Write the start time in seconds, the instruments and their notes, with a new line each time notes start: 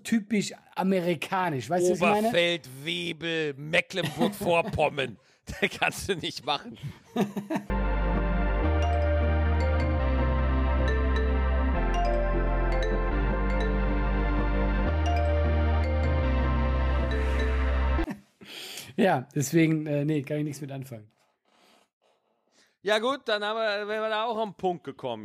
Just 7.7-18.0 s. Already playing: sub bass G1, ambient pad F3 A#3 C4 G4, grand piano G3 D4 F4 A#4 C5 A5, supersaw synth G3 D4 A#4 C5 F5 A5, marimba A4
8.13 grand piano G3 D4 F4 A#4 D5 A5
8.61 sub bass D#2, grand piano D#3 A#3 F4 G4 D5, ambient pad D#3 G3 G4, supersaw synth D#4 A#4 D5 F5 G5
8.82 marimba F5
8.93 marimba D5
9.02 marimba D5
9.20 grand piano D#3 A#3 F4 G4 D5
9.60 marimba C5
9.79 grand piano C3 A#3 D4 E4 C5, marimba C5
9.99 sub bass C2, ambient pad C3 G3 E5, supersaw synth C4 C5 D5 E5 A#5
10.17 grand piano C3 A#3 D4 E4 C5
10.75 grand piano C3 A#3 D4 E4
10.79 grand piano C5
10.88 marimba A4
11.16 marimba A4
11.73 sub bass F1, grand piano F3 C4 G4 A4 E5, ambient pad F3, supersaw synth F4 C5 E5 G5 A5
11.94 marimba F5
12.05 marimba D5
12.14 marimba D5
12.32 grand piano F3 C4 E4 G4 A4
12.72 marimba C5
12.83 marimba A4
12.91 grand piano G3 D4 F4 A4 A#4 C5
13.11 sub bass G1, supersaw synth G3 D4 A#4 C5 F5 A5, ambient pad A#3 F4
13.29 grand piano G3 D4 F4 A#4 C5 A5
13.50 marimba C5
13.61 marimba A4
13.87 grand piano G3 D4 F4 A#4 A5
13.91 grand piano C5
14.36 grand piano G3 D4 F4 A#4 D5 A5
14.84 sub bass D#2, grand piano D#3 A#3 F4 G4, ambient pad D#3 G3 D5, supersaw synth D#4 A#4 D5 F5 G5
14.88 grand piano D5
15.06 marimba F5
15.16 marimba D5
15.25 marimba D5
15.44 grand piano D#3 A#3 F4 G4 D5
15.84 marimba C5
16.02 grand piano C3 A#3 D4 E4 C5, marimba C5
16.23 sub bass C2, ambient pad C3 G3 E5, supersaw synth C4 C5 D5 E5 A#5
16.40 grand piano C3 A#3 D4 E4 C5, noise sweep
16.99 grand piano C3 A#3 D4 E4
17.03 grand piano C5
17.11 marimba A4
17.40 marimba A4
17.98 sub bass F1, ambient pad F3 G4, synth arpeggio sound E4, supersaw synth F4 C5 E5 G5 A5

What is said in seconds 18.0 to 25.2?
ja, deswegen, äh, nee, kann ich nichts mit anfangen. Ja, gut, dann haben wir, wären wir da auch am Punkt gekommen